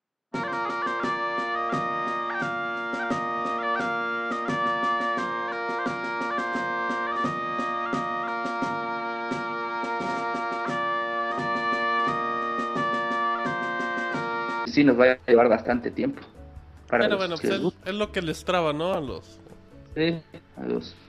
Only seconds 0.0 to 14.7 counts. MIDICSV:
0, 0, Header, 1, 3, 480
1, 0, Start_track
1, 0, Key_signature, -2, "major"
1, 0, Tempo, 689655
1, 241, Time_signature, 4, 2, 24, 8
1, 10198, End_track
2, 0, Start_track
2, 0, Title_t, "Bagpipes"
2, 0, Program_c, 0, 109
2, 238, Note_on_c, 0, 46, 89
2, 238, Note_on_c, 0, 58, 89
2, 238, Note_on_c, 0, 70, 93
2, 305, Note_off_c, 0, 70, 0
2, 305, Note_on_c, 0, 74, 63
2, 333, Note_off_c, 0, 74, 0
2, 333, Note_on_c, 0, 72, 63
2, 370, Note_off_c, 0, 72, 0
2, 370, Note_on_c, 0, 70, 98
2, 456, Note_off_c, 0, 70, 0
2, 456, Note_on_c, 0, 68, 67
2, 486, Note_off_c, 0, 68, 0
2, 486, Note_on_c, 0, 70, 90
2, 574, Note_off_c, 0, 70, 0
2, 574, Note_on_c, 0, 74, 78
2, 604, Note_off_c, 0, 74, 0
2, 604, Note_on_c, 0, 72, 78
2, 695, Note_off_c, 0, 72, 0
2, 695, Note_on_c, 0, 77, 97
2, 724, Note_off_c, 0, 77, 0
2, 724, Note_on_c, 0, 74, 97
2, 1082, Note_off_c, 0, 74, 0
2, 1082, Note_on_c, 0, 75, 87
2, 1179, Note_off_c, 0, 75, 0
2, 1179, Note_on_c, 0, 77, 99
2, 1206, Note_off_c, 0, 77, 0
2, 1206, Note_on_c, 0, 75, 99
2, 1604, Note_off_c, 0, 75, 0
2, 1604, Note_on_c, 0, 82, 80
2, 1631, Note_off_c, 0, 82, 0
2, 1631, Note_on_c, 0, 79, 80
2, 1684, Note_off_c, 0, 79, 0
2, 1684, Note_on_c, 0, 77, 94
2, 2084, Note_off_c, 0, 77, 0
2, 2084, Note_on_c, 0, 79, 75
2, 2111, Note_off_c, 0, 79, 0
2, 2111, Note_on_c, 0, 77, 75
2, 2163, Note_off_c, 0, 77, 0
2, 2163, Note_on_c, 0, 75, 99
2, 2496, Note_off_c, 0, 75, 0
2, 2496, Note_on_c, 0, 77, 91
2, 2524, Note_off_c, 0, 77, 0
2, 2524, Note_on_c, 0, 74, 91
2, 2613, Note_off_c, 0, 74, 0
2, 2613, Note_on_c, 0, 79, 98
2, 2643, Note_off_c, 0, 79, 0
2, 2644, Note_on_c, 0, 77, 98
2, 3004, Note_off_c, 0, 77, 0
2, 3004, Note_on_c, 0, 75, 74
2, 3099, Note_off_c, 0, 75, 0
2, 3099, Note_on_c, 0, 77, 93
2, 3124, Note_off_c, 0, 77, 0
2, 3124, Note_on_c, 0, 74, 93
2, 3608, Note_off_c, 0, 74, 0
2, 3608, Note_on_c, 0, 72, 75
2, 3817, Note_off_c, 0, 72, 0
2, 3817, Note_on_c, 0, 74, 87
2, 3844, Note_off_c, 0, 74, 0
2, 3844, Note_on_c, 0, 70, 87
2, 4030, Note_off_c, 0, 70, 0
2, 4030, Note_on_c, 0, 72, 72
2, 4082, Note_off_c, 0, 72, 0
2, 4082, Note_on_c, 0, 70, 91
2, 4391, Note_off_c, 0, 70, 0
2, 4391, Note_on_c, 0, 74, 67
2, 4442, Note_off_c, 0, 74, 0
2, 4442, Note_on_c, 0, 72, 91
2, 4921, Note_off_c, 0, 72, 0
2, 4921, Note_on_c, 0, 74, 73
2, 4953, Note_off_c, 0, 74, 0
2, 4953, Note_on_c, 0, 75, 68
2, 4990, Note_off_c, 0, 75, 0
2, 4990, Note_on_c, 0, 74, 83
2, 5042, Note_off_c, 0, 74, 0
2, 5042, Note_on_c, 0, 75, 99
2, 5469, Note_off_c, 0, 75, 0
2, 5469, Note_on_c, 0, 77, 74
2, 5522, Note_off_c, 0, 77, 0
2, 5522, Note_on_c, 0, 75, 91
2, 5730, Note_off_c, 0, 75, 0
2, 5730, Note_on_c, 0, 77, 79
2, 5761, Note_off_c, 0, 77, 0
2, 5761, Note_on_c, 0, 70, 79
2, 7418, Note_off_c, 0, 70, 0
2, 7418, Note_on_c, 0, 77, 77
2, 7444, Note_off_c, 0, 77, 0
2, 7444, Note_on_c, 0, 74, 77
2, 7878, Note_off_c, 0, 74, 0
2, 7878, Note_on_c, 0, 75, 64
2, 7928, Note_off_c, 0, 75, 0
2, 7928, Note_on_c, 0, 74, 106
2, 8409, Note_off_c, 0, 74, 0
2, 8409, Note_on_c, 0, 75, 97
2, 8888, Note_off_c, 0, 75, 0
2, 8888, Note_on_c, 0, 74, 83
2, 9293, Note_off_c, 0, 74, 0
2, 9293, Note_on_c, 0, 77, 71
2, 9317, Note_off_c, 0, 77, 0
2, 9317, Note_on_c, 0, 74, 71
2, 9370, Note_off_c, 0, 74, 0
2, 9370, Note_on_c, 0, 72, 81
2, 9842, Note_off_c, 0, 72, 0
2, 9842, Note_on_c, 0, 70, 98
2, 10198, Note_off_c, 0, 46, 0
2, 10198, Note_off_c, 0, 58, 0
2, 10198, Note_off_c, 0, 70, 0
2, 10198, End_track
3, 0, Start_track
3, 0, Title_t, "Drums"
3, 237, Note_on_c, 9, 35, 52
3, 237, Note_on_c, 9, 38, 88
3, 307, Note_off_c, 9, 35, 0
3, 307, Note_off_c, 9, 38, 0
3, 360, Note_on_c, 9, 38, 60
3, 430, Note_off_c, 9, 38, 0
3, 480, Note_on_c, 9, 38, 65
3, 550, Note_off_c, 9, 38, 0
3, 599, Note_on_c, 9, 38, 66
3, 669, Note_off_c, 9, 38, 0
3, 719, Note_on_c, 9, 35, 48
3, 719, Note_on_c, 9, 38, 92
3, 789, Note_off_c, 9, 35, 0
3, 789, Note_off_c, 9, 38, 0
3, 960, Note_on_c, 9, 38, 74
3, 1029, Note_off_c, 9, 38, 0
3, 1199, Note_on_c, 9, 35, 58
3, 1199, Note_on_c, 9, 38, 95
3, 1269, Note_off_c, 9, 35, 0
3, 1269, Note_off_c, 9, 38, 0
3, 1439, Note_on_c, 9, 38, 70
3, 1509, Note_off_c, 9, 38, 0
3, 1679, Note_on_c, 9, 35, 50
3, 1679, Note_on_c, 9, 38, 82
3, 1749, Note_off_c, 9, 35, 0
3, 1749, Note_off_c, 9, 38, 0
3, 1922, Note_on_c, 9, 38, 31
3, 1991, Note_off_c, 9, 38, 0
3, 2039, Note_on_c, 9, 38, 79
3, 2109, Note_off_c, 9, 38, 0
3, 2160, Note_on_c, 9, 35, 57
3, 2160, Note_on_c, 9, 38, 99
3, 2230, Note_off_c, 9, 35, 0
3, 2230, Note_off_c, 9, 38, 0
3, 2401, Note_on_c, 9, 38, 70
3, 2471, Note_off_c, 9, 38, 0
3, 2640, Note_on_c, 9, 35, 50
3, 2640, Note_on_c, 9, 38, 88
3, 2710, Note_off_c, 9, 35, 0
3, 2710, Note_off_c, 9, 38, 0
3, 2997, Note_on_c, 9, 38, 73
3, 3066, Note_off_c, 9, 38, 0
3, 3120, Note_on_c, 9, 35, 57
3, 3120, Note_on_c, 9, 38, 99
3, 3189, Note_off_c, 9, 35, 0
3, 3189, Note_off_c, 9, 38, 0
3, 3241, Note_on_c, 9, 38, 65
3, 3310, Note_off_c, 9, 38, 0
3, 3360, Note_on_c, 9, 38, 77
3, 3429, Note_off_c, 9, 38, 0
3, 3481, Note_on_c, 9, 38, 69
3, 3551, Note_off_c, 9, 38, 0
3, 3599, Note_on_c, 9, 35, 45
3, 3599, Note_on_c, 9, 38, 83
3, 3668, Note_off_c, 9, 35, 0
3, 3668, Note_off_c, 9, 38, 0
3, 3838, Note_on_c, 9, 38, 27
3, 3908, Note_off_c, 9, 38, 0
3, 3958, Note_on_c, 9, 38, 70
3, 4028, Note_off_c, 9, 38, 0
3, 4077, Note_on_c, 9, 35, 51
3, 4077, Note_on_c, 9, 38, 88
3, 4147, Note_off_c, 9, 35, 0
3, 4147, Note_off_c, 9, 38, 0
3, 4200, Note_on_c, 9, 38, 60
3, 4269, Note_off_c, 9, 38, 0
3, 4320, Note_on_c, 9, 38, 77
3, 4389, Note_off_c, 9, 38, 0
3, 4440, Note_on_c, 9, 38, 74
3, 4510, Note_off_c, 9, 38, 0
3, 4558, Note_on_c, 9, 35, 49
3, 4558, Note_on_c, 9, 38, 90
3, 4627, Note_off_c, 9, 35, 0
3, 4627, Note_off_c, 9, 38, 0
3, 4799, Note_on_c, 9, 38, 78
3, 4869, Note_off_c, 9, 38, 0
3, 5038, Note_on_c, 9, 35, 66
3, 5038, Note_on_c, 9, 38, 101
3, 5108, Note_off_c, 9, 35, 0
3, 5108, Note_off_c, 9, 38, 0
3, 5280, Note_on_c, 9, 38, 84
3, 5349, Note_off_c, 9, 38, 0
3, 5518, Note_on_c, 9, 35, 52
3, 5518, Note_on_c, 9, 38, 107
3, 5588, Note_off_c, 9, 35, 0
3, 5588, Note_off_c, 9, 38, 0
3, 5757, Note_on_c, 9, 38, 33
3, 5827, Note_off_c, 9, 38, 0
3, 5879, Note_on_c, 9, 38, 86
3, 5949, Note_off_c, 9, 38, 0
3, 5999, Note_on_c, 9, 35, 63
3, 5999, Note_on_c, 9, 38, 91
3, 6069, Note_off_c, 9, 35, 0
3, 6069, Note_off_c, 9, 38, 0
3, 6480, Note_on_c, 9, 35, 50
3, 6480, Note_on_c, 9, 38, 97
3, 6550, Note_off_c, 9, 35, 0
3, 6550, Note_off_c, 9, 38, 0
3, 6842, Note_on_c, 9, 38, 69
3, 6912, Note_off_c, 9, 38, 0
3, 6960, Note_on_c, 9, 35, 55
3, 6960, Note_on_c, 9, 38, 99
3, 7030, Note_off_c, 9, 35, 0
3, 7030, Note_off_c, 9, 38, 0
3, 7078, Note_on_c, 9, 38, 66
3, 7148, Note_off_c, 9, 38, 0
3, 7198, Note_on_c, 9, 38, 77
3, 7267, Note_off_c, 9, 38, 0
3, 7317, Note_on_c, 9, 38, 74
3, 7387, Note_off_c, 9, 38, 0
3, 7434, Note_on_c, 9, 35, 51
3, 7434, Note_on_c, 9, 38, 96
3, 7503, Note_off_c, 9, 35, 0
3, 7503, Note_off_c, 9, 38, 0
3, 7918, Note_on_c, 9, 35, 59
3, 7918, Note_on_c, 9, 38, 89
3, 7988, Note_off_c, 9, 35, 0
3, 7988, Note_off_c, 9, 38, 0
3, 8040, Note_on_c, 9, 38, 66
3, 8109, Note_off_c, 9, 38, 0
3, 8158, Note_on_c, 9, 38, 70
3, 8228, Note_off_c, 9, 38, 0
3, 8399, Note_on_c, 9, 35, 54
3, 8399, Note_on_c, 9, 38, 88
3, 8469, Note_off_c, 9, 35, 0
3, 8469, Note_off_c, 9, 38, 0
3, 8638, Note_on_c, 9, 38, 28
3, 8707, Note_off_c, 9, 38, 0
3, 8757, Note_on_c, 9, 38, 80
3, 8827, Note_off_c, 9, 38, 0
3, 8877, Note_on_c, 9, 35, 55
3, 8877, Note_on_c, 9, 38, 93
3, 8947, Note_off_c, 9, 35, 0
3, 8947, Note_off_c, 9, 38, 0
3, 8999, Note_on_c, 9, 38, 70
3, 9068, Note_off_c, 9, 38, 0
3, 9121, Note_on_c, 9, 38, 70
3, 9190, Note_off_c, 9, 38, 0
3, 9361, Note_on_c, 9, 35, 53
3, 9361, Note_on_c, 9, 38, 79
3, 9431, Note_off_c, 9, 35, 0
3, 9431, Note_off_c, 9, 38, 0
3, 9479, Note_on_c, 9, 38, 61
3, 9548, Note_off_c, 9, 38, 0
3, 9601, Note_on_c, 9, 38, 81
3, 9670, Note_off_c, 9, 38, 0
3, 9722, Note_on_c, 9, 38, 69
3, 9792, Note_off_c, 9, 38, 0
3, 9843, Note_on_c, 9, 35, 57
3, 9843, Note_on_c, 9, 38, 91
3, 9912, Note_off_c, 9, 35, 0
3, 9912, Note_off_c, 9, 38, 0
3, 10081, Note_on_c, 9, 38, 66
3, 10151, Note_off_c, 9, 38, 0
3, 10198, End_track
0, 0, End_of_file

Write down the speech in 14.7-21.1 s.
sí nos va a llevar bastante tiempo. Para Pero bueno, pues es, lo que les traba, ¿no? A los, a los